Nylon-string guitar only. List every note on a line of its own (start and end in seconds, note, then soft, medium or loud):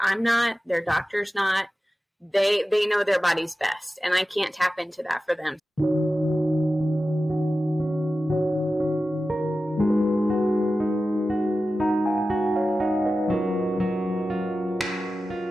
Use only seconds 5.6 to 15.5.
5.80 9.80 D#3 medium
6.30 7.29 F#4 medium
6.80 7.79 C#4 medium
7.30 8.30 F#4 medium
7.80 8.79 C#4 medium
8.30 10.30 F#4 medium
8.80 9.90 C#4 medium
9.30 9.90 A#4 medium
9.80 13.40 G#3 medium
10.30 11.29 F#4 medium
10.80 11.79 D#4 medium
11.30 12.30 F#4 medium
11.80 12.79 D#4 medium
12.30 14.30 F#4 medium
12.80 13.40 D#4 medium
13.30 13.80 F#3 medium
13.80 15.51 F#3 medium
14.30 15.29 F4 medium
14.80 15.51 C#4 medium
15.30 15.51 F4 medium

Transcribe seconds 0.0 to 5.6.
I'm not, their doctor's not. They they know their bodies best, and I can't tap into that for them.